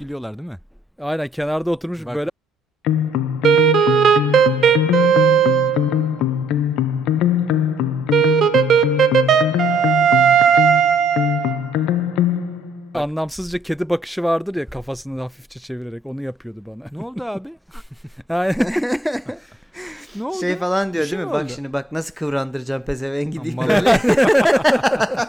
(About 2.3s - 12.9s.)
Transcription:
2.86 clean electric guitar D#3
3.15 clean electric guitar C3
3.44 clean electric guitar D3, alto saxophone A#4
3.58 clean electric guitar D#3
3.74 alto saxophone G#4
3.87 clean electric guitar C3
4.04 alto saxophone G#4
4.16 clean electric guitar D3
4.34 alto saxophone C5
4.46 clean electric guitar C3
4.63 alto saxophone A#4
4.75 clean electric guitar D#3
4.89 clean electric guitar F3
4.93 alto saxophone C5
5.16 clean electric guitar D#3
5.46 clean electric guitar C3
5.76 clean electric guitar D3
5.92 clean electric guitar D#3
6.21 clean electric guitar C3
6.51 clean electric guitar D3
6.78 clean electric guitar C3
7.07 clean electric guitar D#3
7.21 clean electric guitar F3
7.50 clean electric guitar D#3
7.80 clean electric guitar C3
8.09 clean electric guitar D3, alto saxophone A#4
8.24 clean electric guitar D#3
8.41 alto saxophone G#4
8.54 clean electric guitar C3, alto saxophone C5
8.70 alto saxophone A#4
8.83 clean electric guitar D3
8.99 alto saxophone C5
9.12 clean electric guitar C3, alto saxophone C5
9.29 alto saxophone D#5
9.41 clean electric guitar D#3
9.54 clean electric guitar F3
9.59 alto saxophone F5
9.84 clean electric guitar D#3
10.12 clean electric guitar C3
10.41 muted clean electric guitar stroke
10.57 clean electric guitar D#3
11.16 clean electric guitar D3
11.45 clean electric guitar C3
11.75 clean electric guitar D#3
11.88 clean electric guitar F3
12.18 clean electric guitar F3

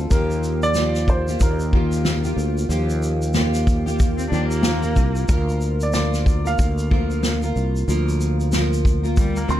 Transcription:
Already playing: steel-string acoustic guitar C4 F4 A4
0.10 fretless electric bass D#2, steel-string acoustic guitar F3 A#3 F4 G4, upright piano A#4, kick, shaker
0.31 shaker
0.43 shaker
0.63 upright piano D5, shaker
0.74 steel-string acoustic guitar F3 A#3 G4, snare, shaker
0.79 steel-string acoustic guitar F4
0.95 snare, shaker
1.08 upright piano C5, kick, shaker
1.28 steel-string acoustic guitar A#3 F4 G4, shaker
1.40 fretless electric bass D#2, upright piano A#4, kick, shaker
1.60 shaker
1.73 steel-string acoustic guitar D#3 F3 A#3 F4 G4, kick
1.92 shaker
2.05 snare, shaker
2.24 steel-string acoustic guitar A#3 F4 G4, shaker
2.36 fretless electric bass D2, shaker
2.58 shaker
2.69 fretless electric bass D#2, steel-string acoustic guitar F3 A#3 F4 G4, shaker
2.90 shaker
3.03 shaker
3.22 shaker
3.33 steel-string acoustic guitar F3 A#3 F4 G4, snare, shaker
3.54 snare, shaker
3.67 kick, shaker
3.86 steel-string acoustic guitar A#3 F4 G4, shaker
4.00 kick, shaker
4.17 cello C4, shaker
4.31 fretless electric bass D#2, steel-string acoustic guitar D#3 F3 A#3 F4 G4, cello D4, shaker
4.49 cello A#3, shaker
4.63 snare, shaker
4.83 steel-string acoustic guitar A#3 F4 G4, shaker
4.95 fretless electric bass C2, kick, shaker
5.16 shaker
5.28 fretless electric bass D2, steel-string acoustic guitar F3 A#3 F4 A#4, upright piano A#4, kick, shaker
5.49 shaker
5.61 shaker
5.81 upright piano D5, shaker
5.93 steel-string acoustic guitar F3 A#3 F4 A#4, upright piano D5, snare, shaker
6.14 snare, shaker
6.26 kick, shaker
6.45 steel-string acoustic guitar A#3 F4 A#4, upright piano F5, shaker
6.59 fretless electric bass D2, kick, shaker
6.78 shaker
6.91 steel-string acoustic guitar D3 F3 A#3 F4 A#4, kick
7.11 shaker
7.23 snare, shaker
7.42 steel-string acoustic guitar A#3 F4 A#4, shaker
7.56 fretless electric bass C2, shaker
7.76 shaker
7.88 fretless electric bass D2, steel-string acoustic guitar F3 A#3 F4 A#4, shaker
8.09 shaker
8.21 shaker
8.40 shaker
8.52 steel-string acoustic guitar F3 A#3 F4 A#4, snare, shaker
8.73 shaker
8.85 kick, shaker
9.03 steel-string acoustic guitar A#3 F4 A#4, shaker
9.17 cello G3, kick, shaker
9.36 cello A#3, shaker
9.48 fretless electric bass D2, steel-string acoustic guitar D3 F3 A#3 F4 A#4, cello C4, upright piano C6, shaker

